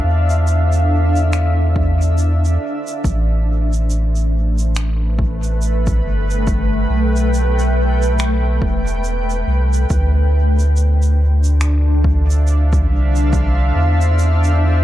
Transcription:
Already playing: D4 A4 C5 E5 F5
0.04 E2
0.30 shaker
0.47 shaker
0.72 shaker
1.16 shaker
1.33 finger snap, shaker
1.76 kick
2.02 shaker
2.18 shaker
2.45 shaker
2.87 shaker
3.04 A1 A3, kick, shaker
3.58 B4
3.73 shaker
3.90 shaker
4.16 shaker
4.59 shaker
4.75 finger snap, shaker
5.15 G5, kick
5.43 shaker
5.62 shaker
5.87 kick, shaker
6.04 G1
6.31 shaker
6.47 kick, shaker
6.90 B1
7.16 shaker
7.34 shaker
7.59 shaker
8.02 shaker
8.19 finger snap, shaker
8.61 E1, kick
8.87 shaker
9.04 shaker
9.30 shaker
9.47 C2
9.73 shaker
9.90 D2 D4, kick, shaker
10.29 C5
10.38 A4
10.59 shaker
10.77 shaker
11.02 E5, shaker
11.32 F5
11.44 shaker
11.61 finger snap, shaker
12.04 kick
12.30 shaker
12.47 shaker
12.73 kick, shaker
12.90 C2
13.16 shaker
13.33 kick, shaker
13.76 E2
14.01 shaker
14.19 shaker
14.44 shaker

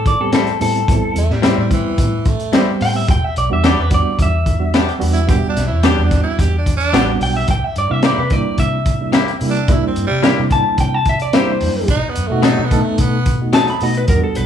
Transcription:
Already playing: A2
0.06 D5, kick, closed hi-hat
0.20 G3 B3 C4 G4 A4
0.32 A2 G3 C4 E4 A4, snare, closed hi-hat
0.47 closed hi-hat
0.60 A2 G3 B3 C4 E4 A4, open hi-hat
0.75 closed hi-hat
0.87 A1 G3 B3 C4 E4, kick, closed hi-hat
1.16 E2 A3, closed hi-hat
1.30 A2 G3, snare
1.42 A2 G3 B3 C4 E4, snare, closed hi-hat
1.58 A2 G3
1.71 E3, kick, closed hi-hat
1.98 A2, kick, closed hi-hat
2.25 A3, kick, closed hi-hat
2.40 closed hi-hat
2.53 A2 G3 B3 C4 E4 G4, snare, closed hi-hat
2.81 A2 G5, open hi-hat
2.96 E5
3.08 E1 G5, kick, closed hi-hat
3.24 E5
3.36 B1 D5, closed hi-hat
3.50 E2 G3 B3 D4 F#4 E5
3.64 E3 B3 D4 G4 D5, snare, closed hi-hat
3.78 E2 B4
3.90 G3 B3 D4 F#4, kick, closed hi-hat
3.94 D5
4.19 E2 E5, kick, closed hi-hat
4.46 kick, closed hi-hat
4.59 G3 B3 D4 F#4
4.74 E3 B3 D4 G4, snare, closed hi-hat
4.89 closed hi-hat
4.99 E2 G3 B3 D4 F#4, open hi-hat
5.13 E4, closed hi-hat
5.27 E1 G3 B3 D4 F#4 G4, kick, closed hi-hat
5.49 D4
5.57 B1, snare, closed hi-hat
5.67 E2 E4
5.83 E3 G3 B3 D4 F#4 G4, snare, closed hi-hat
5.98 E2
6.04 D4
6.11 kick, snare, closed hi-hat
6.23 E4
6.39 E2 G4, kick, closed hi-hat
6.58 D4
6.66 kick, closed hi-hat
6.76 D4, closed hi-hat
6.93 A1 E3 G3 B3 D4 F#4 G4, snare, closed hi-hat
7.21 B1 G5, open hi-hat
7.37 E5
7.48 C2 G5, kick, closed hi-hat
7.64 E5
7.76 G2 D5, closed hi-hat
7.90 C3 G3 A#3 D4 E4 E5
8.03 C3 A#3 E4 G4 D5, snare, closed hi-hat
8.18 C3 B4
8.30 G3 A#3 D4 E4 D5, kick, closed hi-hat
8.58 C3 E5, kick, closed hi-hat
8.86 kick, closed hi-hat
9.01 G3 A#3 D4 E4
9.12 C3 A#3 E4 G4, snare, closed hi-hat
9.28 closed hi-hat
9.41 C3 G3 A#3 D4 E4, open hi-hat
9.50 D4
9.55 closed hi-hat
9.68 C2 G3 A#3 D4 E4, kick, closed hi-hat
9.87 C4
9.96 G2, closed hi-hat
10.07 G3
10.11 C3
10.22 C3 G3 A#3 D4 E4 G4, snare, closed hi-hat
10.39 C3
10.51 A5, kick, closed hi-hat
10.78 C3 G5, kick, closed hi-hat
10.94 A5
11.05 E5, kick, closed hi-hat
11.19 D5, closed hi-hat
11.33 C3 G3 A#3 D4 E4 G4 C5, snare, closed hi-hat
11.61 F#2, open hi-hat
11.88 B1 D#4, kick, closed hi-hat
12.09 B3
12.15 F#2, closed hi-hat
12.27 B2 A3 B3
12.31 D#4 F#4
12.43 B2 F#3 A3 D#4, snare, closed hi-hat
12.59 B2
12.64 B3
12.71 A3 B3 D#4 A4, kick, closed hi-hat
12.82 A3
12.98 B2 B3, kick, closed hi-hat
13.26 kick, closed hi-hat
13.41 A3 B3 D#4 F#4
13.53 B2 F#3 A3 D#4 A5, snare, closed hi-hat
13.68 B5, closed hi-hat
13.80 B2 A3 B3 D#4 F#4 D#5, open hi-hat
13.94 B4, closed hi-hat
14.08 E2 G3 B3 D4 F#4 A#4, kick, closed hi-hat
14.24 A4
14.35 B1 B4, closed hi-hat

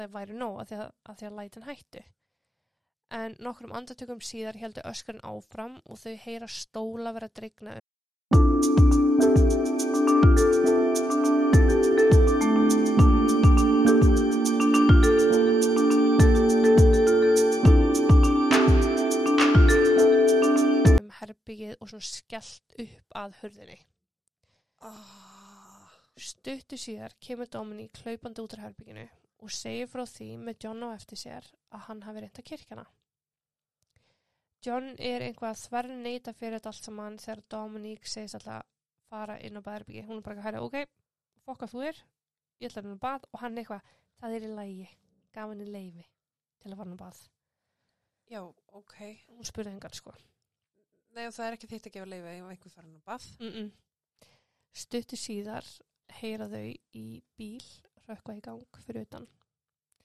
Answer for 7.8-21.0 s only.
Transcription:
8.31 C4 D4 E4 F4 G4 A4 G5, kick, shaker
8.63 shaker
8.77 D4, kick, shaker
8.91 D4, shaker
9.18 C4 F4 G4 E5, shaker
9.23 A4
9.36 kick, shaker
9.50 shaker
9.66 shaker
9.79 shaker
9.94 D4, shaker
10.07 D4, shaker
10.23 F4, kick
10.36 A4, shaker
10.53 shaker
10.64 C4 F4 A4 E5, shaker
10.96 shaker
11.10 D4, shaker
11.24 D4, shaker
11.53 C4 E4 F4 A4, kick, shaker
11.68 G4, shaker
11.83 shaker
11.98 A4, shaker
12.10 C4 E4 F4 A4, kick, shaker
12.27 D4, shaker
12.41 A3, shaker
12.56 D4
12.70 shaker
12.86 shaker
12.97 A#3 D4 F4 A4, kick, shaker
13.29 shaker
13.43 D4, kick, shaker
13.57 D4, shaker
13.85 A#3 D4 F4 G4 A4, shaker
14.02 kick, shaker
14.17 shaker
14.32 shaker
14.46 shaker
14.60 D4, shaker
14.74 D4, shaker
14.89 F4, kick
15.03 A4, shaker
15.19 shaker
15.30 A#3 D4 F4, shaker
15.34 A4
15.62 shaker
15.76 D4, shaker
15.91 D4, shaker
16.19 A#3 D4 F4 A4, kick, shaker
16.35 G4, shaker
16.49 shaker
16.64 A4, shaker
16.76 A#3 D4 F4, kick, shaker
16.80 A4
16.93 A4, shaker
17.07 F4, shaker
17.22 A4
17.37 shaker
17.52 shaker
17.63 C4 D4 E4 F4, kick, shaker
17.67 A4
17.95 shaker
18.09 D4, kick, shaker
18.23 D4, shaker
18.51 C4 F4 G4 E5, clap, shaker
18.55 A4
18.68 kick, shaker
18.82 shaker
18.97 shaker
19.11 shaker
19.26 D4, shaker
19.39 D4, clap, shaker
19.55 F4, kick
19.69 A4, shaker
19.85 shaker
19.96 C4 F4 E5, shaker
20.00 A4
20.28 shaker
20.42 D4, shaker
20.56 D4, shaker
20.85 C4 E4 F4 A4, kick, shaker

